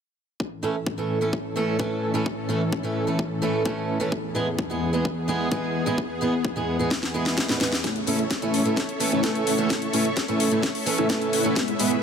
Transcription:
0.40 supersaw synth A2 E3 C#4 A4, kick
0.63 steel-string acoustic guitar E3 A3 C#4 A4
0.86 kick
0.98 steel-string acoustic guitar E3 A3 C#4 A4
1.21 steel-string acoustic guitar E3 A3 C#4 A4
1.33 kick
1.56 steel-string acoustic guitar E3 A3 C#4 A4
1.79 steel-string acoustic guitar E3 A3 C#4 A4, kick
2.14 steel-string acoustic guitar E3 A3 C#4 A4
2.26 kick
2.49 steel-string acoustic guitar E3 A3 C#4 A4
2.72 kick
2.83 steel-string acoustic guitar E3 A3 C#4 A4
3.07 steel-string acoustic guitar E3 A3 C#4 A4
3.19 kick
3.42 steel-string acoustic guitar E3 A3 C#4 A4
3.65 steel-string acoustic guitar E3 A3 C#4 A4, kick
4.00 steel-string acoustic guitar E3 A3 C#4 A4
4.12 supersaw synth E2 B3 G#4, kick
4.35 steel-string acoustic guitar E3 G#3 B3 G#4
4.59 kick
4.70 steel-string acoustic guitar E3 G#3 B3 G#4
4.93 steel-string acoustic guitar E3 G#3 B3 G#4
5.05 kick
5.28 steel-string acoustic guitar E3 G#3 B3 G#4
5.51 steel-string acoustic guitar E3 G#3 B3 G#4, kick
5.86 steel-string acoustic guitar E3 G#3 B3 G#4
5.98 kick
6.21 steel-string acoustic guitar E3 G#3 B3 G#4
6.45 kick
6.56 steel-string acoustic guitar E3 G#3 B3 G#4
6.79 steel-string acoustic guitar E3 G#3 B3 G#4
6.91 kick, snare
7.03 snare
7.14 steel-string acoustic guitar E3 G#3 B3 G#4
7.26 snare
7.38 kick, snare
7.49 steel-string acoustic guitar E3 G#3 B3 B4, snare
7.60 steel-string acoustic guitar E3 G#3 B3 B4, snare
7.72 snare
7.84 analog synth bass A1, supersaw synth A3 C#4 E4 A4 C#5 E5 C#6, kick, snare, closed hi-hat
7.96 closed hi-hat
8.07 analog synth bass A1, steel-string acoustic guitar E3 A3 C#4 A4, supersaw synth A3 C#4 E4 C#5 E5, open hi-hat
8.19 closed hi-hat
8.31 kick, snare, closed hi-hat
8.42 analog synth bass A1, steel-string acoustic guitar E3 A3 C#4 A4, supersaw synth A3 C#4 E4 C#5 A5, closed hi-hat
8.54 open hi-hat
8.65 analog synth bass A1, steel-string acoustic guitar E3 A3 C#4 A4, supersaw synth A3 C#4 E4 C#5 E5, closed hi-hat
8.77 kick, snare, closed hi-hat
8.89 closed hi-hat
9.00 steel-string acoustic guitar E3 A3 C#4 A4, open hi-hat
9.12 analog synth bass A1, supersaw synth A3 C#4 E4 C#5 E5, closed hi-hat
9.23 steel-string acoustic guitar E3 A3 C#4 A4, kick, snare, closed hi-hat
9.35 closed hi-hat
9.47 analog synth bass A1, supersaw synth A3 C#4 E4 C#5 F#5, open hi-hat
9.58 steel-string acoustic guitar E3 A3 C#4 A4, closed hi-hat
9.70 analog synth bass A1, supersaw synth A3 C#4 E4 C#5 E5, kick, snare, closed hi-hat
9.82 closed hi-hat
9.93 analog synth bass A1, steel-string acoustic guitar E3 A3 C#4 A4, supersaw synth A3 C#4 E4 C#5 E5, open hi-hat
10.05 closed hi-hat
10.17 kick, snare, closed hi-hat
10.28 analog synth bass A1, steel-string acoustic guitar E3 A3 C#4 A4, supersaw synth A3 C#4 E4 C#5 A5, closed hi-hat
10.40 open hi-hat
10.51 analog synth bass A1, steel-string acoustic guitar E3 A3 C#4 A4, supersaw synth A3 C#4 E4 C#5 E5, closed hi-hat
10.63 kick, snare, closed hi-hat
10.75 open hi-hat
10.86 steel-string acoustic guitar E3 A3 C#4 A4, open hi-hat
10.98 analog synth bass A1, supersaw synth A3 C#4 E4 C#5 E5, closed hi-hat
11.09 steel-string acoustic guitar E3 A3 C#4 A4, kick, snare, closed hi-hat
11.22 closed hi-hat
11.33 analog synth bass A1, supersaw synth A3 C#4 E4 C#5 F#5, open hi-hat
11.44 steel-string acoustic guitar E3 A3 C#4 A4, closed hi-hat
11.56 analog synth bass E2, supersaw synth G#3 B3 E4 G#4 B4 E5 B5, kick, snare, closed hi-hat
11.68 closed hi-hat
11.79 analog synth bass E2, steel-string acoustic guitar E3 G#3 B3 G#4, supersaw synth G#3 B3 E4 B4 E5, open hi-hat
11.91 closed hi-hat

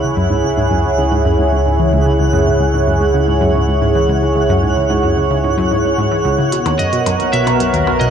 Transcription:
Already playing: synth drone C#2, analog synth pad E4 G#4 C#5, synth texture F#5
0.03 synth arpeggio sound C#2
0.17 synth arpeggio sound F#2
0.30 synth arpeggio sound G#2
0.44 synth arpeggio sound C#2
0.58 synth arpeggio sound G#2
0.71 synth arpeggio sound F#2
0.85 synth arpeggio sound C#2
0.98 synth arpeggio sound C#3
1.11 synth arpeggio sound G#2
1.25 synth arpeggio sound F#2
1.39 synth arpeggio sound G#2
1.52 synth arpeggio sound C#2
1.66 synth arpeggio sound G#2
1.79 synth arpeggio sound E3
1.93 synth arpeggio sound C#2
2.06 synth arpeggio sound C#3
2.20 synth arpeggio sound C#2
2.33 synth arpeggio sound F#2
2.47 synth arpeggio sound G#2
2.60 synth arpeggio sound C#2
2.74 synth arpeggio sound G#2
2.87 synth arpeggio sound F#2
3.01 synth arpeggio sound C#2
3.14 synth arpeggio sound C#3
3.28 synth arpeggio sound G#2
3.41 synth arpeggio sound F#2
3.55 synth arpeggio sound G#2
3.68 synth arpeggio sound C#2
3.82 synth arpeggio sound G#2
3.95 synth arpeggio sound E3
4.09 synth arpeggio sound C#2
4.22 synth arpeggio sound C#3
4.36 synth arpeggio sound C#2
4.49 synth arpeggio sound F#2
4.63 synth arpeggio sound G#2
4.77 synth arpeggio sound C#2
4.90 synth arpeggio sound G#2
5.03 synth arpeggio sound F#2
5.17 synth arpeggio sound C#2
5.30 synth arpeggio sound C#3
5.44 synth arpeggio sound G#2
5.58 synth arpeggio sound F#2
5.71 synth arpeggio sound G#2
5.85 synth arpeggio sound C#2
5.98 synth arpeggio sound G#2
6.11 synth arpeggio sound E3
6.25 synth arpeggio sound C#2
6.39 synth arpeggio sound C#3
6.52 synth drone B1, synth arpeggio sound B2, analog synth pad B3, closed hi-hat
6.61 analog synth pad A#4
6.66 synth arpeggio sound D#2, closed hi-hat, percussion blips
6.70 analog synth pad F#4
6.79 synth arpeggio sound F#2, lead electric guitar D#5, closed hi-hat
6.93 synth arpeggio sound B2, closed hi-hat
7.06 synth arpeggio sound F#2, closed hi-hat, percussion blips
7.16 synth arpeggio sound D#2, analog synth pad F#5, closed hi-hat
7.33 synth arpeggio sound B2, lead electric guitar E5, closed hi-hat
7.47 synth arpeggio sound B2, closed hi-hat, percussion blips
7.60 synth arpeggio sound F#2, closed hi-hat
7.74 synth arpeggio sound D#2, closed hi-hat
7.87 synth arpeggio sound F#2, percussion blips
8.00 synth arpeggio sound B2, lead electric guitar D#5, closed hi-hat

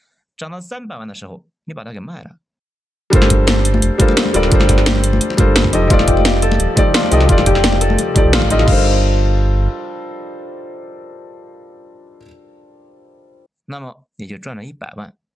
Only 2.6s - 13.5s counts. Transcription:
3.10 sub bass G1, felt piano G3 D4 F4 A4, kick, closed hi-hat, muted conga
3.15 felt piano A#4 C5
3.22 snare, high conga
3.30 kick, closed hi-hat
3.47 snare, closed hi-hat, muted conga, high conga
3.65 closed hi-hat
3.74 muted conga, high conga
3.82 sub bass F1, closed hi-hat
3.98 felt piano G3 D4 F4 A4 A#4 C5, kick, closed hi-hat, high conga
4.08 muted conga
4.17 snare, closed hi-hat
4.25 high conga
4.33 sub bass D1, felt piano G3 D4 F4 A4 A#4 D5, closed hi-hat, muted conga
4.43 snare
4.49 sub bass G1, felt piano G3 D4 F4 A4, kick, closed hi-hat
4.54 felt piano A#4 C5
4.60 snare, high conga
4.69 kick, closed hi-hat, muted conga
4.78 snare
4.86 snare, closed hi-hat, high conga
4.96 muted conga
5.04 closed hi-hat
5.13 high conga
5.21 closed hi-hat
5.30 muted conga
5.37 sub bass G1, felt piano G3 D4 F4 A4 A#4 C5, kick, closed hi-hat, high conga
5.56 snare, closed hi-hat, muted conga
5.64 kick, high conga
5.72 sub bass F1, felt piano F3 D#4 G4 A4 D#5, closed hi-hat
5.87 sub bass F1, felt piano F3 D#4 G4, harp F4, kick, closed hi-hat, muted conga
5.92 felt piano A4 D5
5.99 snare, high conga
6.08 harp G4, kick, closed hi-hat
6.17 muted conga
6.25 snare, closed hi-hat, high conga
6.42 harp A4, closed hi-hat
6.51 muted conga, high conga
6.60 sub bass D#1, closed hi-hat
6.76 felt piano F3 D#4 G4 A4 D5, kick, closed hi-hat, muted conga, high conga
6.94 harp F4, snare, closed hi-hat
7.03 high conga
7.10 sub bass C2, felt piano F3 D#4 G4 A4 D#5, harp G4, closed hi-hat, muted conga
7.20 snare
7.26 sub bass F1, felt piano F3 D#4 G4, harp F4, kick, closed hi-hat
7.31 felt piano A4 D5
7.38 snare, muted conga, high conga
7.46 harp G4, kick, closed hi-hat
7.55 snare
7.63 snare, closed hi-hat, high conga
7.73 muted conga
7.81 harp A4, closed hi-hat
7.90 high conga
7.98 closed hi-hat, muted conga
8.14 felt piano F3 D#4 G4 A4 D5, kick, closed hi-hat, high conga
8.24 sub bass C2
8.33 sub bass A1, harp F4, snare, closed hi-hat, muted conga
8.42 kick, high conga
8.49 felt piano F3 D#4 G4 A4 D#5, harp F4, closed hi-hat
8.59 snare, muted conga
8.63 felt piano G3 D4 F4
8.68 sub bass G1, harp F4, felt piano A4 A#4, kick, crash
8.72 felt piano C5

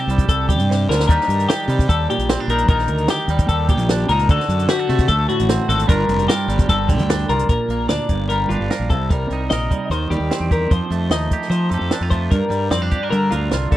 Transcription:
Already playing: clean electric guitar C3 G4
0.00 clean electric guitar A4
0.07 fingered electric bass C2, clean electric guitar G3, closed hi-hat
0.18 kick, closed hi-hat
0.28 fingered electric bass C2, clean electric guitar A4, kick, closed hi-hat
0.49 clean electric guitar G3 G4, kick, closed hi-hat
0.59 fingered electric bass G2, closed hi-hat
0.70 clean electric guitar C3, snare
0.89 fingered electric bass D2, clean electric guitar D3 A#4, snare
1.00 snare
1.08 fingered electric bass D#2, clean electric guitar D#3 G3 D4 D#4 A#4, kick, closed hi-hat
1.12 clean electric guitar G4
1.21 snare
1.28 fingered electric bass G2, closed hi-hat
1.40 closed hi-hat
1.49 clean electric guitar G4, snare, closed hi-hat
1.68 fingered electric bass C3, clean electric guitar G3, closed hi-hat
1.79 kick, closed hi-hat
1.89 fingered electric bass D#2, clean electric guitar A4, kick, closed hi-hat
2.10 clean electric guitar A#2 G4, closed hi-hat
2.18 fingered electric bass A#1, closed hi-hat
2.29 clean electric guitar C4, snare, closed hi-hat
2.40 clean electric guitar D4
2.48 fingered electric bass A#1, clean electric guitar D#4 A#4, closed hi-hat
2.58 closed hi-hat
2.68 fingered electric bass A#1, clean electric guitar D#3 D#4 A#4, kick, closed hi-hat
2.79 snare
2.88 fingered electric bass D2, closed hi-hat
2.98 closed hi-hat
3.08 clean electric guitar G4, snare, closed hi-hat
3.28 fingered electric bass D#2, clean electric guitar G3, closed hi-hat
3.39 kick, closed hi-hat
3.49 fingered electric bass D#2, clean electric guitar A4, kick, closed hi-hat
3.68 clean electric guitar A#2 G4, kick, closed hi-hat
3.79 fingered electric bass A#1, closed hi-hat
3.89 clean electric guitar D4, snare, closed hi-hat
4.09 fingered electric bass C#2, clean electric guitar D#4 A#4, closed hi-hat
4.19 closed hi-hat
4.29 fingered electric bass D2, clean electric guitar D3 F#4 A4, kick, closed hi-hat
4.40 snare
4.48 fingered electric bass F#2, closed hi-hat
4.59 closed hi-hat
4.68 clean electric guitar F#4 G4, snare, closed hi-hat
4.79 clean electric guitar A4
4.89 fingered electric bass C3, clean electric guitar A3, closed hi-hat
4.99 kick, closed hi-hat
5.08 fingered electric bass D2, clean electric guitar A4, kick, closed hi-hat
5.29 clean electric guitar A2 F#4, closed hi-hat
5.39 fingered electric bass A1, closed hi-hat
5.49 clean electric guitar C4, snare, closed hi-hat
5.69 fingered electric bass G#1, clean electric guitar F#4 A4, closed hi-hat
5.79 closed hi-hat
5.87 fingered electric bass G1, clean electric guitar G2 G3 D4 F4 A#4, kick, closed hi-hat
6.09 fingered electric bass F1, closed hi-hat
6.19 closed hi-hat
6.28 clean electric guitar G4 A#4, snare, closed hi-hat
6.48 fingered electric bass G1, clean electric guitar G3, closed hi-hat
6.59 kick, closed hi-hat
6.69 fingered electric bass G1, clean electric guitar A4, kick, closed hi-hat
6.89 clean electric guitar D3 G4, kick, closed hi-hat
6.99 fingered electric bass D2, closed hi-hat
7.10 clean electric guitar D4, snare, closed hi-hat
7.29 fingered electric bass C2, clean electric guitar F4 A#4, closed hi-hat
7.39 closed hi-hat
7.49 fingered electric bass A#1, clean electric guitar A#2 A#4, kick, closed hi-hat
7.68 fingered electric bass A#1, clean electric guitar A#3, closed hi-hat
7.88 fingered electric bass D2, clean electric guitar D4 D5, snare, closed hi-hat
8.09 fingered electric bass G1, clean electric guitar G2, kick, closed hi-hat
8.29 clean electric guitar G3 A#4, closed hi-hat
8.49 fingered electric bass G1, clean electric guitar D4 F4, closed hi-hat
8.60 fingered electric bass G1
8.70 clean electric guitar A#4, snare, closed hi-hat
8.79 fingered electric bass A#1
8.89 fingered electric bass C2, clean electric guitar C3 A4, kick, closed hi-hat
9.10 clean electric guitar G3 A#4, kick, closed hi-hat
9.30 fingered electric bass C2, clean electric guitar D#4, closed hi-hat
9.50 fingered electric bass A#1, clean electric guitar A#4 D#5, snare, closed hi-hat
9.71 clean electric guitar G3, kick, closed hi-hat
9.90 fingered electric bass D#2, clean electric guitar D#3 C5, closed hi-hat
10.10 fingered electric bass D#2, clean electric guitar G3 G4, closed hi-hat
10.20 fingered electric bass D#2
10.31 clean electric guitar C4, snare, closed hi-hat
10.40 fingered electric bass E2
10.51 clean electric guitar G4 A#4, kick, closed hi-hat
10.71 fingered electric bass F2, clean electric guitar F3 C5, kick, closed hi-hat
10.90 fingered electric bass F2, clean electric guitar A3, closed hi-hat
11.10 fingered electric bass D#2, clean electric guitar D#4 D#5, snare, closed hi-hat
11.31 clean electric guitar G4, kick, closed hi-hat
11.42 snare
11.50 fingered electric bass F3, clean electric guitar F3 C5, closed hi-hat
11.70 fingered electric bass F2, clean electric guitar G4 A4, closed hi-hat
11.81 fingered electric bass F2
11.91 clean electric guitar D4, snare, closed hi-hat
12.01 fingered electric bass F2, clean electric guitar F4
12.11 clean electric guitar A3 C5, kick, closed hi-hat
12.31 fingered electric bass G2, clean electric guitar G2 A#4, kick, closed hi-hat
12.50 fingered electric bass G2, clean electric guitar G3, closed hi-hat
12.71 fingered electric bass F2, clean electric guitar C4 D5, snare, closed hi-hat
12.82 clean electric guitar D4
12.91 clean electric guitar G4, kick, closed hi-hat
13.03 clean electric guitar A#4
13.11 clean electric guitar D3 A#4, fingered electric bass G3, closed hi-hat
13.31 fingered electric bass D2, clean electric guitar F4 A#4, closed hi-hat
13.51 fingered electric bass C2, clean electric guitar F4, snare, closed hi-hat
13.71 fingered electric bass A#1, clean electric guitar G3 A4, kick, closed hi-hat

